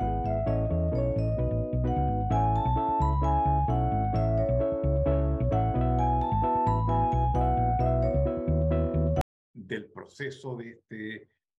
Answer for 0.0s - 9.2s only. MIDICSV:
0, 0, Header, 1, 5, 480
1, 0, Start_track
1, 0, Tempo, 458015
1, 488, Time_signature, 4, 2, 24, 8
1, 9655, End_track
2, 0, Start_track
2, 0, Title_t, "Vibraphone"
2, 0, Program_c, 0, 11
2, 0, Note_on_c, 0, 78, 100
2, 269, Note_on_c, 0, 76, 89
2, 274, Note_off_c, 0, 78, 0
2, 500, Note_on_c, 0, 75, 90
2, 506, Note_off_c, 0, 76, 0
2, 992, Note_off_c, 0, 75, 0
2, 999, Note_on_c, 0, 73, 83
2, 1211, Note_off_c, 0, 73, 0
2, 1243, Note_on_c, 0, 75, 81
2, 1910, Note_off_c, 0, 75, 0
2, 1964, Note_on_c, 0, 78, 84
2, 2433, Note_on_c, 0, 80, 94
2, 2447, Note_off_c, 0, 78, 0
2, 2674, Note_off_c, 0, 80, 0
2, 2679, Note_on_c, 0, 81, 99
2, 3118, Note_off_c, 0, 81, 0
2, 3161, Note_on_c, 0, 83, 104
2, 3398, Note_off_c, 0, 83, 0
2, 3400, Note_on_c, 0, 80, 99
2, 3838, Note_off_c, 0, 80, 0
2, 3876, Note_on_c, 0, 78, 92
2, 4356, Note_on_c, 0, 76, 100
2, 4363, Note_off_c, 0, 78, 0
2, 4586, Note_on_c, 0, 73, 97
2, 4596, Note_off_c, 0, 76, 0
2, 5791, Note_on_c, 0, 78, 92
2, 5818, Note_off_c, 0, 73, 0
2, 6274, Note_on_c, 0, 80, 97
2, 6278, Note_off_c, 0, 78, 0
2, 6512, Note_off_c, 0, 80, 0
2, 6513, Note_on_c, 0, 81, 109
2, 6991, Note_on_c, 0, 83, 98
2, 6998, Note_off_c, 0, 81, 0
2, 7223, Note_on_c, 0, 80, 97
2, 7230, Note_off_c, 0, 83, 0
2, 7450, Note_off_c, 0, 80, 0
2, 7462, Note_on_c, 0, 80, 91
2, 7702, Note_on_c, 0, 78, 94
2, 7705, Note_off_c, 0, 80, 0
2, 8180, Note_on_c, 0, 76, 88
2, 8190, Note_off_c, 0, 78, 0
2, 8412, Note_on_c, 0, 73, 93
2, 8422, Note_off_c, 0, 76, 0
2, 9603, Note_on_c, 0, 78, 93
2, 9642, Note_off_c, 0, 73, 0
2, 9655, Note_off_c, 0, 78, 0
2, 9655, End_track
3, 0, Start_track
3, 0, Title_t, "Reed electric piano"
3, 0, Program_c, 1, 4
3, 5, Note_on_c, 1, 59, 68
3, 12, Note_on_c, 1, 64, 64
3, 14, Note_on_c, 1, 66, 52
3, 18, Note_on_c, 1, 71, 76
3, 67, Note_off_c, 1, 66, 0
3, 73, Note_on_c, 1, 68, 65
3, 373, Note_off_c, 1, 59, 0
3, 377, Note_off_c, 1, 64, 0
3, 380, Note_off_c, 1, 71, 0
3, 407, Note_off_c, 1, 68, 0
3, 484, Note_on_c, 1, 61, 89
3, 487, Note_on_c, 1, 64, 83
3, 492, Note_on_c, 1, 69, 82
3, 494, Note_on_c, 1, 73, 96
3, 670, Note_off_c, 1, 61, 0
3, 672, Note_off_c, 1, 64, 0
3, 674, Note_off_c, 1, 69, 0
3, 675, Note_off_c, 1, 73, 0
3, 725, Note_on_c, 1, 61, 61
3, 732, Note_on_c, 1, 64, 56
3, 736, Note_on_c, 1, 69, 55
3, 740, Note_on_c, 1, 73, 70
3, 912, Note_off_c, 1, 61, 0
3, 915, Note_off_c, 1, 64, 0
3, 917, Note_off_c, 1, 69, 0
3, 919, Note_off_c, 1, 73, 0
3, 959, Note_on_c, 1, 61, 67
3, 964, Note_on_c, 1, 64, 62
3, 966, Note_on_c, 1, 69, 60
3, 972, Note_on_c, 1, 71, 63
3, 1030, Note_off_c, 1, 71, 0
3, 1031, Note_on_c, 1, 73, 76
3, 1333, Note_off_c, 1, 61, 0
3, 1335, Note_off_c, 1, 64, 0
3, 1336, Note_off_c, 1, 69, 0
3, 1369, Note_off_c, 1, 73, 0
3, 1436, Note_on_c, 1, 59, 60
3, 1445, Note_on_c, 1, 63, 60
3, 1448, Note_on_c, 1, 66, 60
3, 1455, Note_on_c, 1, 71, 74
3, 1812, Note_off_c, 1, 59, 0
3, 1817, Note_off_c, 1, 63, 0
3, 1819, Note_off_c, 1, 66, 0
3, 1822, Note_off_c, 1, 71, 0
3, 1928, Note_on_c, 1, 59, 81
3, 1931, Note_on_c, 1, 63, 70
3, 1932, Note_on_c, 1, 66, 75
3, 1940, Note_on_c, 1, 71, 87
3, 2299, Note_off_c, 1, 59, 0
3, 2301, Note_off_c, 1, 63, 0
3, 2301, Note_off_c, 1, 66, 0
3, 2305, Note_off_c, 1, 71, 0
3, 2409, Note_on_c, 1, 61, 72
3, 2412, Note_on_c, 1, 64, 72
3, 2417, Note_on_c, 1, 69, 70
3, 2421, Note_on_c, 1, 76, 87
3, 2422, Note_on_c, 1, 72, 53
3, 2478, Note_off_c, 1, 72, 0
3, 2479, Note_on_c, 1, 73, 70
3, 2780, Note_off_c, 1, 61, 0
3, 2782, Note_off_c, 1, 64, 0
3, 2784, Note_off_c, 1, 69, 0
3, 2786, Note_off_c, 1, 76, 0
3, 2815, Note_off_c, 1, 73, 0
3, 2890, Note_on_c, 1, 61, 73
3, 2893, Note_on_c, 1, 64, 68
3, 2897, Note_on_c, 1, 69, 67
3, 2901, Note_on_c, 1, 73, 68
3, 2907, Note_on_c, 1, 76, 81
3, 3261, Note_off_c, 1, 61, 0
3, 3263, Note_off_c, 1, 64, 0
3, 3265, Note_off_c, 1, 69, 0
3, 3267, Note_off_c, 1, 73, 0
3, 3269, Note_off_c, 1, 76, 0
3, 3369, Note_on_c, 1, 61, 70
3, 3375, Note_on_c, 1, 64, 68
3, 3379, Note_on_c, 1, 69, 62
3, 3383, Note_on_c, 1, 73, 68
3, 3385, Note_on_c, 1, 76, 81
3, 3741, Note_off_c, 1, 61, 0
3, 3744, Note_off_c, 1, 64, 0
3, 3746, Note_off_c, 1, 69, 0
3, 3748, Note_off_c, 1, 73, 0
3, 3749, Note_off_c, 1, 76, 0
3, 3855, Note_on_c, 1, 61, 72
3, 3859, Note_on_c, 1, 64, 69
3, 3860, Note_on_c, 1, 69, 69
3, 3864, Note_on_c, 1, 73, 70
3, 3869, Note_on_c, 1, 76, 77
3, 4224, Note_off_c, 1, 61, 0
3, 4226, Note_off_c, 1, 64, 0
3, 4226, Note_off_c, 1, 69, 0
3, 4228, Note_off_c, 1, 73, 0
3, 4231, Note_off_c, 1, 76, 0
3, 4324, Note_on_c, 1, 61, 75
3, 4328, Note_on_c, 1, 64, 65
3, 4334, Note_on_c, 1, 69, 66
3, 4339, Note_on_c, 1, 73, 71
3, 4342, Note_on_c, 1, 76, 85
3, 4698, Note_off_c, 1, 61, 0
3, 4700, Note_off_c, 1, 64, 0
3, 4703, Note_off_c, 1, 69, 0
3, 4705, Note_off_c, 1, 73, 0
3, 4707, Note_off_c, 1, 76, 0
3, 4814, Note_on_c, 1, 61, 73
3, 4821, Note_on_c, 1, 64, 71
3, 4821, Note_on_c, 1, 69, 71
3, 4828, Note_on_c, 1, 73, 68
3, 4831, Note_on_c, 1, 76, 79
3, 5182, Note_off_c, 1, 61, 0
3, 5186, Note_off_c, 1, 64, 0
3, 5186, Note_off_c, 1, 69, 0
3, 5190, Note_off_c, 1, 73, 0
3, 5191, Note_off_c, 1, 76, 0
3, 5298, Note_on_c, 1, 61, 90
3, 5301, Note_on_c, 1, 64, 81
3, 5303, Note_on_c, 1, 69, 81
3, 5307, Note_on_c, 1, 71, 61
3, 5313, Note_on_c, 1, 76, 91
3, 5361, Note_off_c, 1, 71, 0
3, 5364, Note_on_c, 1, 73, 82
3, 5664, Note_off_c, 1, 61, 0
3, 5665, Note_off_c, 1, 64, 0
3, 5666, Note_off_c, 1, 69, 0
3, 5671, Note_off_c, 1, 76, 0
3, 5697, Note_off_c, 1, 73, 0
3, 5774, Note_on_c, 1, 61, 72
3, 5774, Note_on_c, 1, 64, 68
3, 5781, Note_on_c, 1, 69, 68
3, 5787, Note_on_c, 1, 73, 67
3, 5788, Note_on_c, 1, 76, 87
3, 6011, Note_off_c, 1, 64, 0
3, 6015, Note_on_c, 1, 59, 83
3, 6016, Note_off_c, 1, 61, 0
3, 6020, Note_off_c, 1, 69, 0
3, 6023, Note_off_c, 1, 73, 0
3, 6023, Note_off_c, 1, 76, 0
3, 6023, Note_on_c, 1, 64, 72
3, 6026, Note_on_c, 1, 66, 71
3, 6027, Note_on_c, 1, 71, 72
3, 6033, Note_on_c, 1, 75, 69
3, 6083, Note_off_c, 1, 75, 0
3, 6089, Note_on_c, 1, 76, 90
3, 6591, Note_off_c, 1, 59, 0
3, 6595, Note_off_c, 1, 64, 0
3, 6597, Note_off_c, 1, 66, 0
3, 6597, Note_off_c, 1, 71, 0
3, 6629, Note_off_c, 1, 76, 0
3, 6730, Note_on_c, 1, 59, 75
3, 6738, Note_on_c, 1, 64, 72
3, 6743, Note_on_c, 1, 66, 67
3, 6745, Note_on_c, 1, 76, 89
3, 6746, Note_on_c, 1, 71, 75
3, 7098, Note_off_c, 1, 59, 0
3, 7102, Note_off_c, 1, 64, 0
3, 7104, Note_off_c, 1, 66, 0
3, 7105, Note_off_c, 1, 76, 0
3, 7106, Note_off_c, 1, 71, 0
3, 7205, Note_on_c, 1, 59, 73
3, 7208, Note_on_c, 1, 64, 66
3, 7215, Note_on_c, 1, 66, 69
3, 7220, Note_on_c, 1, 71, 67
3, 7220, Note_on_c, 1, 76, 78
3, 7574, Note_off_c, 1, 59, 0
3, 7576, Note_off_c, 1, 64, 0
3, 7579, Note_off_c, 1, 66, 0
3, 7582, Note_off_c, 1, 71, 0
3, 7582, Note_off_c, 1, 76, 0
3, 7694, Note_on_c, 1, 59, 73
3, 7697, Note_on_c, 1, 64, 69
3, 7700, Note_on_c, 1, 66, 72
3, 7701, Note_on_c, 1, 71, 74
3, 7708, Note_on_c, 1, 75, 67
3, 7758, Note_off_c, 1, 75, 0
3, 7764, Note_on_c, 1, 76, 79
3, 8058, Note_off_c, 1, 59, 0
3, 8059, Note_off_c, 1, 64, 0
3, 8061, Note_off_c, 1, 66, 0
3, 8061, Note_off_c, 1, 71, 0
3, 8093, Note_off_c, 1, 76, 0
3, 8169, Note_on_c, 1, 59, 79
3, 8169, Note_on_c, 1, 64, 70
3, 8173, Note_on_c, 1, 66, 73
3, 8177, Note_on_c, 1, 71, 69
3, 8184, Note_on_c, 1, 75, 67
3, 8235, Note_off_c, 1, 75, 0
3, 8236, Note_on_c, 1, 76, 85
3, 8534, Note_off_c, 1, 59, 0
3, 8534, Note_off_c, 1, 64, 0
3, 8536, Note_off_c, 1, 66, 0
3, 8538, Note_off_c, 1, 71, 0
3, 8568, Note_off_c, 1, 76, 0
3, 8650, Note_on_c, 1, 59, 73
3, 8653, Note_on_c, 1, 64, 67
3, 8653, Note_on_c, 1, 66, 69
3, 8660, Note_on_c, 1, 71, 67
3, 8665, Note_on_c, 1, 76, 82
3, 9014, Note_off_c, 1, 59, 0
3, 9015, Note_off_c, 1, 66, 0
3, 9016, Note_off_c, 1, 64, 0
3, 9019, Note_off_c, 1, 71, 0
3, 9022, Note_off_c, 1, 76, 0
3, 9124, Note_on_c, 1, 59, 81
3, 9125, Note_on_c, 1, 64, 76
3, 9131, Note_on_c, 1, 66, 77
3, 9131, Note_on_c, 1, 71, 80
3, 9137, Note_on_c, 1, 76, 95
3, 9490, Note_off_c, 1, 59, 0
3, 9490, Note_off_c, 1, 64, 0
3, 9493, Note_off_c, 1, 66, 0
3, 9493, Note_off_c, 1, 71, 0
3, 9496, Note_off_c, 1, 76, 0
3, 9606, Note_on_c, 1, 59, 70
3, 9608, Note_on_c, 1, 64, 67
3, 9610, Note_on_c, 1, 66, 68
3, 9614, Note_on_c, 1, 71, 63
3, 9618, Note_on_c, 1, 76, 79
3, 9655, Note_off_c, 1, 59, 0
3, 9655, Note_off_c, 1, 64, 0
3, 9655, Note_off_c, 1, 66, 0
3, 9655, Note_off_c, 1, 71, 0
3, 9655, Note_off_c, 1, 76, 0
3, 9655, End_track
4, 0, Start_track
4, 0, Title_t, "Fingered electric bass"
4, 0, Program_c, 2, 33
4, 8, Note_on_c, 2, 32, 93
4, 195, Note_off_c, 2, 32, 0
4, 252, Note_on_c, 2, 32, 80
4, 439, Note_off_c, 2, 32, 0
4, 489, Note_on_c, 2, 33, 103
4, 678, Note_off_c, 2, 33, 0
4, 739, Note_on_c, 2, 40, 83
4, 924, Note_off_c, 2, 40, 0
4, 972, Note_on_c, 2, 35, 73
4, 1160, Note_off_c, 2, 35, 0
4, 1215, Note_on_c, 2, 33, 78
4, 1403, Note_off_c, 2, 33, 0
4, 1453, Note_on_c, 2, 35, 90
4, 1548, Note_off_c, 2, 35, 0
4, 1580, Note_on_c, 2, 33, 79
4, 1673, Note_off_c, 2, 33, 0
4, 1811, Note_on_c, 2, 35, 83
4, 2001, Note_off_c, 2, 35, 0
4, 2057, Note_on_c, 2, 37, 84
4, 2151, Note_off_c, 2, 37, 0
4, 2177, Note_on_c, 2, 32, 81
4, 2365, Note_off_c, 2, 32, 0
4, 2414, Note_on_c, 2, 33, 112
4, 2698, Note_off_c, 2, 33, 0
4, 2780, Note_on_c, 2, 35, 101
4, 2874, Note_off_c, 2, 35, 0
4, 3144, Note_on_c, 2, 37, 90
4, 3518, Note_off_c, 2, 37, 0
4, 3619, Note_on_c, 2, 37, 93
4, 3807, Note_off_c, 2, 37, 0
4, 3856, Note_on_c, 2, 35, 99
4, 4045, Note_off_c, 2, 35, 0
4, 4105, Note_on_c, 2, 32, 84
4, 4291, Note_off_c, 2, 32, 0
4, 4341, Note_on_c, 2, 33, 108
4, 4622, Note_off_c, 2, 33, 0
4, 4702, Note_on_c, 2, 35, 90
4, 4795, Note_off_c, 2, 35, 0
4, 5067, Note_on_c, 2, 37, 89
4, 5252, Note_off_c, 2, 37, 0
4, 5303, Note_on_c, 2, 37, 93
4, 5582, Note_off_c, 2, 37, 0
4, 5662, Note_on_c, 2, 35, 98
4, 5755, Note_off_c, 2, 35, 0
4, 5783, Note_on_c, 2, 33, 97
4, 5969, Note_off_c, 2, 33, 0
4, 6030, Note_on_c, 2, 35, 94
4, 6493, Note_off_c, 2, 35, 0
4, 6620, Note_on_c, 2, 32, 97
4, 6712, Note_off_c, 2, 32, 0
4, 6985, Note_on_c, 2, 33, 96
4, 7355, Note_off_c, 2, 33, 0
4, 7468, Note_on_c, 2, 35, 101
4, 7650, Note_off_c, 2, 35, 0
4, 7698, Note_on_c, 2, 35, 101
4, 7883, Note_off_c, 2, 35, 0
4, 7934, Note_on_c, 2, 34, 94
4, 8120, Note_off_c, 2, 34, 0
4, 8164, Note_on_c, 2, 35, 103
4, 8447, Note_off_c, 2, 35, 0
4, 8532, Note_on_c, 2, 37, 89
4, 8625, Note_off_c, 2, 37, 0
4, 8883, Note_on_c, 2, 39, 96
4, 9258, Note_off_c, 2, 39, 0
4, 9368, Note_on_c, 2, 39, 89
4, 9554, Note_off_c, 2, 39, 0
4, 9606, Note_on_c, 2, 37, 97
4, 9655, Note_off_c, 2, 37, 0
4, 9655, End_track
5, 0, Start_track
5, 0, Title_t, "Muted fingered electric bass strokes"
5, 3020, Note_on_c, 9, 29, 51
5, 3125, Note_off_c, 9, 29, 0
5, 4944, Note_on_c, 9, 29, 51
5, 5049, Note_off_c, 9, 29, 0
5, 6864, Note_on_c, 9, 29, 51
5, 6969, Note_off_c, 9, 29, 0
5, 8770, Note_on_c, 9, 29, 49
5, 8875, Note_off_c, 9, 29, 0
5, 9655, End_track
0, 0, End_of_file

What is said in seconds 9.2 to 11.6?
del proceso de este